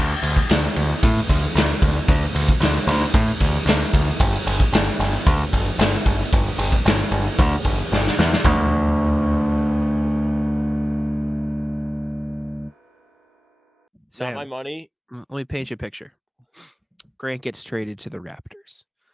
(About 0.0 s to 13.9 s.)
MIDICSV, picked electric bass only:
0, 0, Header, 1, 2, 480
1, 0, Start_track
1, 0, Tempo, 529568
1, 1889, Time_signature, 4, 2, 24, 8
1, 12580, End_track
2, 0, Start_track
2, 0, Title_t, "Picked electric bass"
2, 0, Program_c, 0, 34
2, 0, Note_on_c, 0, 38, 100
2, 118, Note_off_c, 0, 38, 0
2, 206, Note_on_c, 0, 38, 84
2, 353, Note_off_c, 0, 38, 0
2, 459, Note_on_c, 0, 38, 95
2, 602, Note_off_c, 0, 38, 0
2, 695, Note_on_c, 0, 38, 92
2, 839, Note_off_c, 0, 38, 0
2, 938, Note_on_c, 0, 45, 97
2, 1081, Note_off_c, 0, 45, 0
2, 1172, Note_on_c, 0, 38, 84
2, 1318, Note_off_c, 0, 38, 0
2, 1407, Note_on_c, 0, 38, 94
2, 1554, Note_off_c, 0, 38, 0
2, 1650, Note_on_c, 0, 38, 87
2, 1796, Note_off_c, 0, 38, 0
2, 1889, Note_on_c, 0, 38, 97
2, 2036, Note_off_c, 0, 38, 0
2, 2128, Note_on_c, 0, 38, 80
2, 2275, Note_off_c, 0, 38, 0
2, 2360, Note_on_c, 0, 38, 95
2, 2510, Note_off_c, 0, 38, 0
2, 2604, Note_on_c, 0, 38, 98
2, 2752, Note_off_c, 0, 38, 0
2, 2849, Note_on_c, 0, 45, 102
2, 2996, Note_off_c, 0, 45, 0
2, 3091, Note_on_c, 0, 38, 87
2, 3238, Note_off_c, 0, 38, 0
2, 3315, Note_on_c, 0, 38, 93
2, 3467, Note_off_c, 0, 38, 0
2, 3566, Note_on_c, 0, 38, 88
2, 3714, Note_off_c, 0, 38, 0
2, 3807, Note_on_c, 0, 31, 101
2, 3955, Note_off_c, 0, 31, 0
2, 4047, Note_on_c, 0, 31, 86
2, 4195, Note_off_c, 0, 31, 0
2, 4284, Note_on_c, 0, 31, 94
2, 4433, Note_off_c, 0, 31, 0
2, 4528, Note_on_c, 0, 31, 96
2, 4675, Note_off_c, 0, 31, 0
2, 4772, Note_on_c, 0, 38, 95
2, 4918, Note_off_c, 0, 38, 0
2, 5012, Note_on_c, 0, 31, 82
2, 5158, Note_off_c, 0, 31, 0
2, 5246, Note_on_c, 0, 31, 93
2, 5394, Note_off_c, 0, 31, 0
2, 5490, Note_on_c, 0, 31, 89
2, 5636, Note_off_c, 0, 31, 0
2, 5737, Note_on_c, 0, 31, 94
2, 5881, Note_off_c, 0, 31, 0
2, 5967, Note_on_c, 0, 31, 86
2, 6114, Note_off_c, 0, 31, 0
2, 6212, Note_on_c, 0, 31, 96
2, 6358, Note_off_c, 0, 31, 0
2, 6448, Note_on_c, 0, 31, 89
2, 6595, Note_off_c, 0, 31, 0
2, 6699, Note_on_c, 0, 38, 98
2, 6842, Note_off_c, 0, 38, 0
2, 6934, Note_on_c, 0, 31, 84
2, 7079, Note_off_c, 0, 31, 0
2, 7179, Note_on_c, 0, 31, 93
2, 7322, Note_off_c, 0, 31, 0
2, 7422, Note_on_c, 0, 40, 90
2, 7565, Note_off_c, 0, 40, 0
2, 7657, Note_on_c, 0, 38, 99
2, 11478, Note_off_c, 0, 38, 0
2, 12580, End_track
0, 0, End_of_file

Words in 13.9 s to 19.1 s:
it's not my money. let me paint you a picture. Grant gets traded to the Raptors.